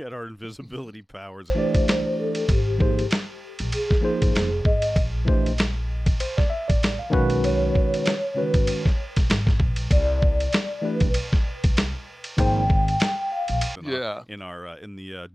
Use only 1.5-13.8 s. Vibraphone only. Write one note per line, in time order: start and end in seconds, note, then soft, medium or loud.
1.50 2.15 C5 loud
2.20 2.48 A4 medium
2.50 3.07 G4 medium
3.74 4.69 G#4 medium
4.66 4.94 D#5 loud
7.44 8.40 C#5 loud
8.38 8.66 B4 medium
9.92 10.87 D5 loud
10.85 11.13 B4 medium
12.39 13.34 G5 loud
13.32 13.60 F5 medium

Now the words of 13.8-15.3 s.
in Yeah. our in our uh, in the uh,